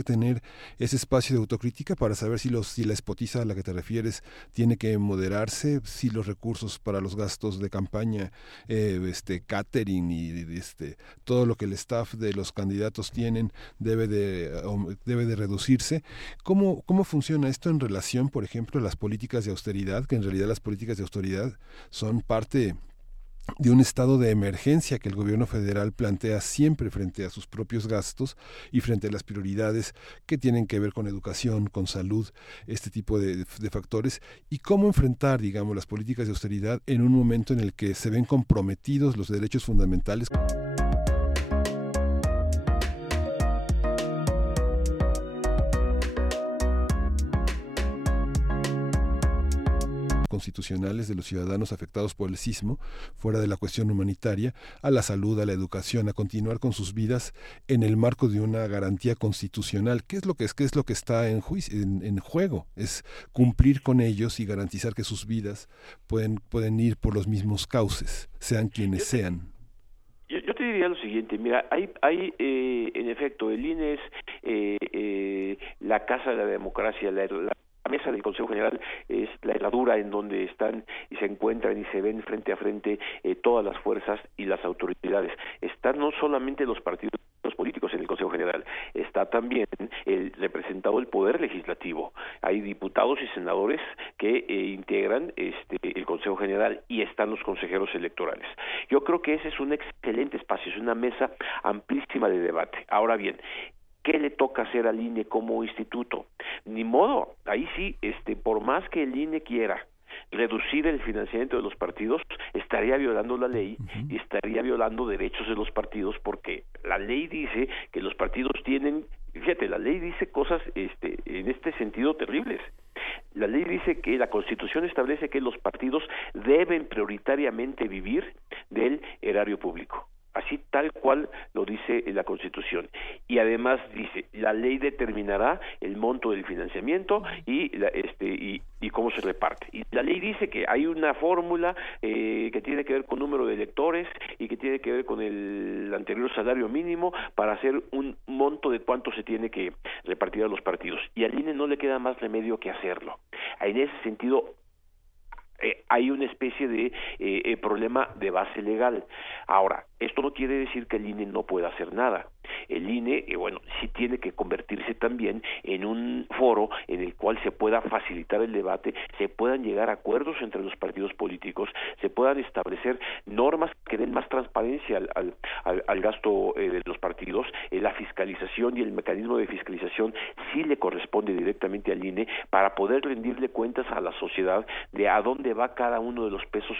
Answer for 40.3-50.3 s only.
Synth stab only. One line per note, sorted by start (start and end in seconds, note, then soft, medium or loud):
40.34 40.52 G#3 medium
40.34 40.52 C#4 medium
40.34 40.52 F4 medium
40.34 40.52 C#5 medium
40.78 40.96 G#3 medium
40.78 40.96 C#4 medium
40.78 40.96 F4 medium
40.78 40.96 C#5 medium
41.07 41.25 G#3 loud
41.07 41.25 C#4 medium
41.07 41.25 F4 medium
41.07 41.25 C#5 loud
41.51 41.91 G#3 medium
41.51 41.91 C#4 medium
41.51 41.91 F4 medium
41.51 41.91 C#5 medium
41.94 42.21 G#3 medium
41.94 42.21 C#4 medium
41.94 42.21 F4 medium
41.94 42.21 C#5 medium
42.23 42.41 A#3 loud
42.23 42.41 D#4 medium
42.23 42.41 F4 medium
42.23 42.42 D#5 loud
42.67 42.85 A#3 medium
42.67 42.85 D#4 medium
42.67 42.85 F4 medium
42.67 42.85 D#5 medium
43.11 43.29 A#3 medium
43.11 43.29 D#4 medium
43.11 43.29 F4 medium
43.11 43.29 D#5 medium
43.40 43.58 A#3 medium
43.40 43.58 D#4 medium
43.40 43.58 F4 medium
43.40 43.58 D#5 loud
43.84 44.24 A#3 medium
43.84 44.24 D#4 medium
43.84 44.24 F4 medium
43.84 44.24 D#5 medium
44.27 44.54 A#3 medium
44.27 44.54 D#4 medium
44.27 44.54 F4 medium
44.27 44.54 D#5 medium
44.56 44.74 B3 loud
44.56 44.74 D#4 medium
44.56 44.75 F#4 medium
44.56 44.75 D#5 loud
45.00 45.18 B3 medium
45.00 45.18 D#4 medium
45.00 45.18 F#4 medium
45.00 45.18 D#5 medium
45.44 45.62 B3 medium
45.44 45.62 D#4 medium
45.44 45.62 F#4 medium
45.44 45.62 D#5 medium
45.73 45.91 B3 medium
45.73 45.91 D#4 medium
45.73 45.91 F#4 medium
45.73 45.91 D#5 loud
46.16 46.57 B3 medium
46.16 46.57 D#4 medium
46.16 46.57 F#4 medium
46.16 46.57 D#5 medium
46.60 46.87 B3 medium
46.60 46.87 D#4 medium
46.60 46.87 F#4 medium
46.60 46.87 D#5 medium
46.89 47.07 G#3 medium
46.89 47.08 C#4 medium
46.89 47.08 F4 medium
46.89 47.08 C#5 loud
47.33 47.51 G#3 medium
47.33 47.51 C#4 medium
47.33 47.51 F4 medium
47.33 47.51 C#5 medium
47.77 47.95 G#3 medium
47.77 47.95 C#4 medium
47.77 47.95 F4 medium
47.77 47.95 C#5 medium
48.06 48.24 G#3 loud
48.06 48.24 C#4 medium
48.06 48.24 F4 medium
48.06 48.24 C#5 loud
48.49 48.90 G#3 medium
48.49 48.90 C#4 medium
48.49 48.90 F4 medium
48.49 48.90 C#5 medium
48.93 49.20 G#3 medium
48.93 49.20 C#4 medium
48.93 49.20 F4 medium
48.93 49.20 C#5 medium
49.22 49.40 G#3 loud
49.22 49.41 C#4 medium
49.22 49.41 F4 medium
49.22 49.41 C#5 loud
49.66 49.84 G#3 medium
49.66 49.84 C#4 medium
49.66 49.84 F4 medium
49.66 49.84 C#5 medium
50.10 50.26 G#3 medium
50.10 50.26 C#4 medium
50.10 50.26 F4 medium
50.10 50.26 C#5 medium